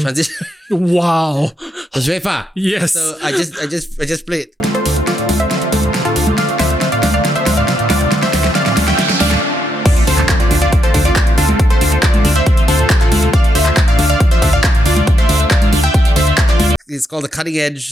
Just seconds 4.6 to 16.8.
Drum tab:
CC |----------------|----------------|----------------|x---------------|
HH |xxoxxxoxxxoxxxox|xxoxxxoxxxoxxxox|xxoxxxoxxxox----|xxoxxxoxxxoxxxox|
CP |----------------|----------------|----------------|---xx-------x---|
SD |o---o---o---o---|o-o-o-o-o-o-o-o-|oooooooooooo----|----------------|
CG |o-----o---o----o|------o---o---o-|o-----o---o-----|---------------o|
BD |----------------|----------------|----------------|o---o---o-o-o---|

CC |----------------|----------------|----------------|
HH |xxoxxxoxxxoxxxox|xxoxxxoxxxoxxxox|xxoxxxoxxxoxxxox|
CP |----x-------xx--|---xx-------x---|----x-------xx--|
SD |----------------|----------------|----------------|
CG |-----o--------o-|---------------o|-----o--------o-|
BD |o---o---o---o---|o---o---o-o-o---|o---o---o---o---|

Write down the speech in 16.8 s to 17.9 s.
It's called the cutting edge.